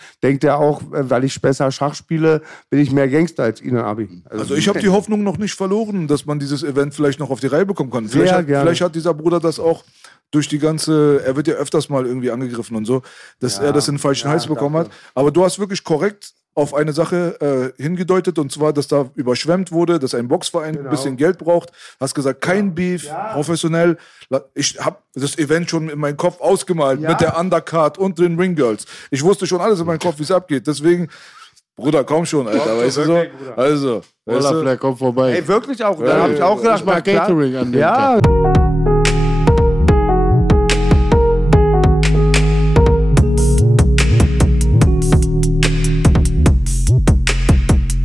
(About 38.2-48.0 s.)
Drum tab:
HH |----------------|----------------|----------------|x-o-x-x-x-x-x-x-|
CP |--------x-------|--------x-------|-----x--x-------|--------x-------|
BD |o--o--------oo--|o-----o---o-o---|o--o--------oo--|o-----o---o-o---|

HH |x-o-x-x-x-x-x-x-|x-o-x-x-x-x-x-x-|
CP |--------x-------|--------x-------|
BD |o--o--------oo--|o-----o---o-o---|